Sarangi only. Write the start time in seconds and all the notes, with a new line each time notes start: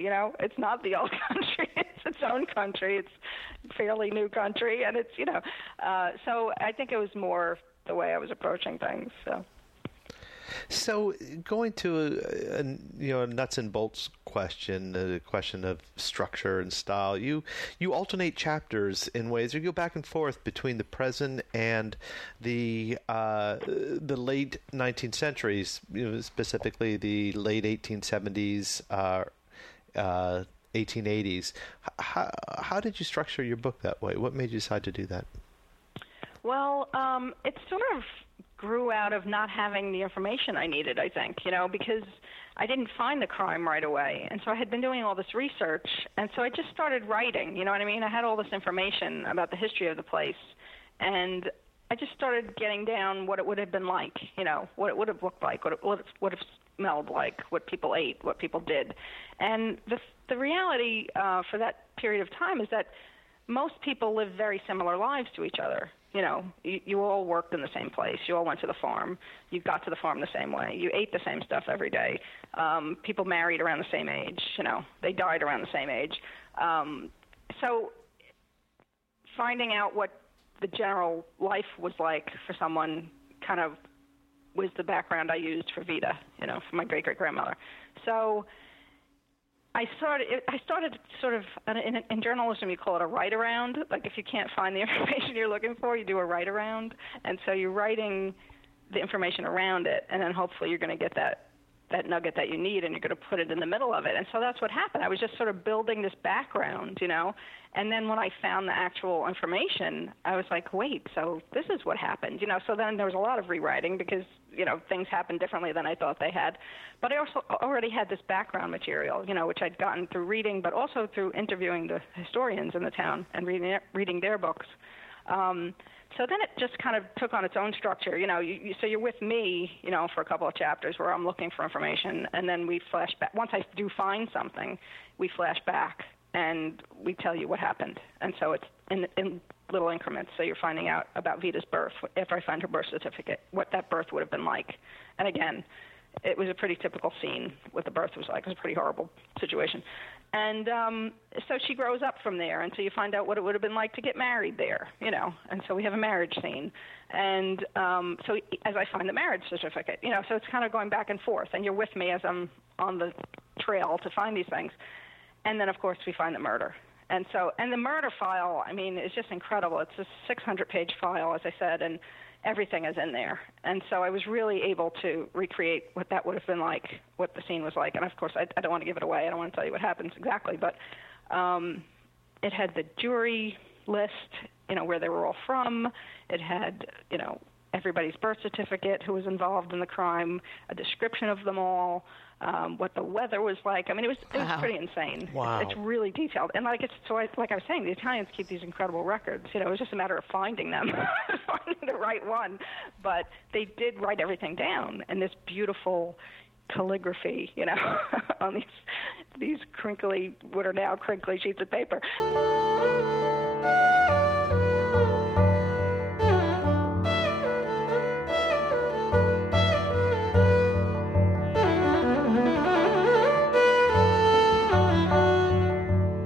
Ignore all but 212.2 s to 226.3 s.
Already playing: A4
212.35 A4
212.78 B4
212.94 B4
213.00 A4
213.65 F#5
214.08 D5
214.45 D5
214.52 B4
214.94 A4
215.38 B4
216.20 A4
216.30 F#4
216.42 E4
216.52 F#4
216.63 D4
217.06 E5
217.26 D5
217.46 B4
217.66 A4
217.88 B4
218.30 E5
218.51 D5
218.73 B4
218.93 A4
219.13 B4
219.54 E5
219.73 D5
219.94 B4
220.13 A4
220.34 B4
221.56 A4
221.64 E4 F#4
221.75 F#4
221.84 D4
221.94 E4
222.04 B3
222.15 D4
222.26 A3
222.35 B3
222.45 E4
222.56 D4
222.65 F#4
222.75 E4
222.85 A4
222.94 F#4
223.05 B4
223.15 A4
223.24 D5
223.54 B4
223.92 A4
224.71 F#4
224.90 E4
225.09 F#4